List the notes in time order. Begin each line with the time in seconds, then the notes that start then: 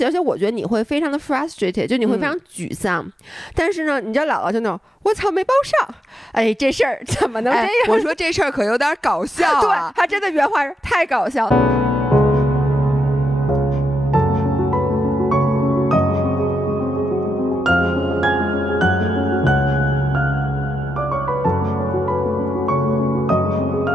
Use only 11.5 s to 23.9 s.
Already playing: B1 B3 G#4 D5 F#5
12.11 C#2 G#3 G#4 C#5 F#5
13.48 C#2 G#4 C#5 F5
14.13 F#2 A4 A5
14.29 A3
14.45 C#4
14.59 F#4
14.73 B4 B5
14.90 A3
15.04 C#4
15.20 F#4
15.31 C#3 C#5 C#6
15.47 A3
15.62 C#4
15.77 F#4
15.91 F#2 D#5 D#6
16.09 G#3
16.22 C4
16.39 G#4
16.67 G#3
16.80 C4
16.96 G#4
17.11 F#3
17.25 G#3
17.39 C4
17.51 G#4
17.66 F2 F5 F6
17.81 G#3
17.96 C#4
18.11 G#4
18.23 G#5 G#6
18.40 G#3
18.53 C#4
18.69 G#4
18.81 F#2 F#5 F#6
19.00 A3
19.16 C#4
19.32 F#4
19.43 C#2 G#3 C#4 G#4 F#6
19.48 F#5
20.15 F5 F6
20.96 D5 D6
21.11 C#5 C#6
21.28 B4 B5
21.45 F#2 A4 A5
21.62 A3
21.79 C#4
21.94 F#4
22.08 B4 B5
22.26 A3
22.39 C#4
22.55 F#4
22.68 C#3 C#5 C#6
22.86 A3
22.99 C#4
23.15 F#4
23.29 F#2 D#5 D#6
23.44 G#3
23.58 C4
23.73 G#4
23.87 F5 F6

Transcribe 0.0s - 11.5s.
而且我觉得你会非常的 frustrated，就你会非常沮丧。但是呢，你知道姥姥就那种“我操，没报上！”哎，这事儿怎么能这样？我说这事儿可有点搞笑。对他真的原话是太搞笑。